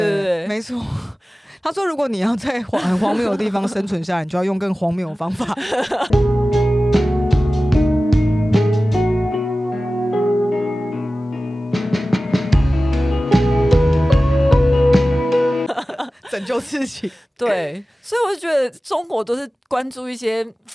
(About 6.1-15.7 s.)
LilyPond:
<<
  \new Staff \with { instrumentName = "Synth keys" } { \time 4/4 \key cis \minor \tempo 4 = 75 gis'8 gis'8 fis'4 dis'4 gis'8 fis'8 | fis'4 gis'4 r2 | r4 gis'8 b'8 cis''8 b'4 b'8 | }
  \new Staff \with { instrumentName = "Clean electric guitar" } { \time 4/4 \key cis \minor b,8 dis'8 a8 gis'8 a8 dis'8 a8 dis'8 | b,8 gis8 fis8 dis'8 b,8 dis'8 a8 dis'8 | <cis gis'>16 e'16 b16 gis'16 b16 e'16 gis'16 e'16 <cis gis'>16 e'16 b16 gis'16 b16 e'16 gis'16 e'16 | }
  \new Staff \with { instrumentName = "Fingered electric bass" } { \clef bass \time 4/4 \key cis \minor b,,8 b,,8 cis,8 cis,4 a,,8 a,8 a,,8 | r1 | cis,4 b,,8 dis,8 cis,8 cis,4 r8 | }
  \new DrumStaff \with { instrumentName = "Drums" } \drummode { \time 4/4 <hh bd>8 hh8 <hh sn>8 <hh bd>16 hh16 <hh bd>8 <hh bd>8 <hh sn>16 hh16 hh8 | r4 r4 r4 sn16 sn16 sn16 sn16 | <bd cymr>8 cymr8 <cymr sn>8 <bd cymr sn>16 cymr16 <bd cymr>8 <bd cymr>8 <cymr sn>8 cymr8 | }
>>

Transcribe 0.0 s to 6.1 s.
对对，没错。他说：“如果你要在很 荒谬的地方生存下来，你就要用更荒谬的方法